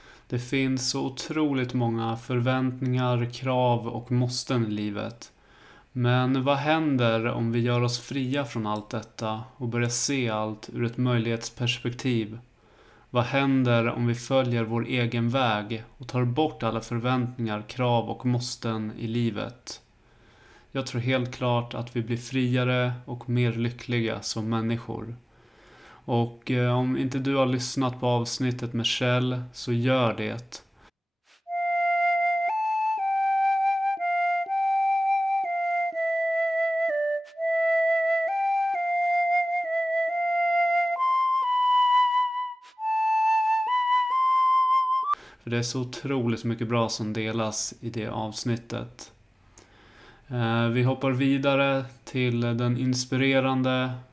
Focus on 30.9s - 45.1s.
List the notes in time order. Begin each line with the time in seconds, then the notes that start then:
31.48 F5
32.49 A5
32.99 G5
33.98 F5
34.47 G5
35.45 F5
35.94 E5
36.90 D5
37.37 E5
38.28 G5
38.75 F5
39.65 E5
40.09 F5
40.98 C6
41.43 B5
42.79 A5
43.68 B5
44.12 C6
45.04 D6